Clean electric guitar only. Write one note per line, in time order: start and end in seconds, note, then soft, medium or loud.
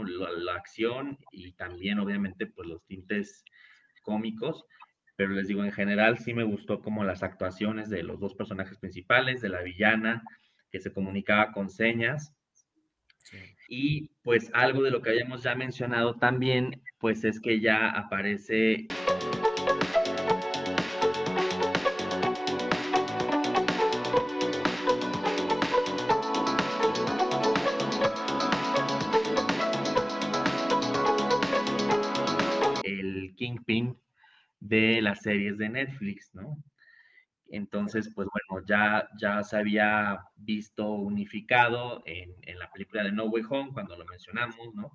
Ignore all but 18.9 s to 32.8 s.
26.10 26.44 A3 medium
26.10 26.44 B3 medium
26.10 26.44 C#4 medium
26.10 26.44 E4 medium
26.46 27.04 A3 medium
26.46 27.04 B3 medium
26.46 27.04 C#4 medium
26.46 27.04 E4 loud
27.07 28.01 A3 medium
27.07 28.01 B3 medium
27.07 28.01 C#4 medium
27.07 28.01 F#4 medium
28.04 28.37 A3 medium
28.04 28.37 B3 medium
28.04 28.37 C#4 medium
28.04 28.37 E4 medium
28.40 29.34 A3 medium
28.40 29.34 B3 medium
28.40 29.34 C#4 medium
28.40 29.34 E4 medium
29.36 29.95 A3 medium
29.36 29.95 B3 medium
29.36 29.95 C#4 medium
29.36 29.95 F#4 medium
29.97 30.31 G#3 medium
29.97 30.31 B3 medium
29.97 30.31 C#4 medium
29.97 30.31 E4 medium
30.33 30.91 G#3 medium
30.33 30.91 B3 medium
30.33 30.91 C#4 medium
30.33 30.91 E4 loud
30.94 31.88 G#3 medium
30.94 31.88 B3 medium
30.94 31.88 C#4 medium
30.94 31.88 F#4 medium
31.91 32.24 G#3 loud
31.91 32.24 B3 medium
31.91 32.24 C#4 medium
31.91 32.24 E4 medium
32.27 32.82 G#3 medium
32.27 32.82 B3 medium
32.27 32.82 C#4 medium
32.27 32.82 E4 medium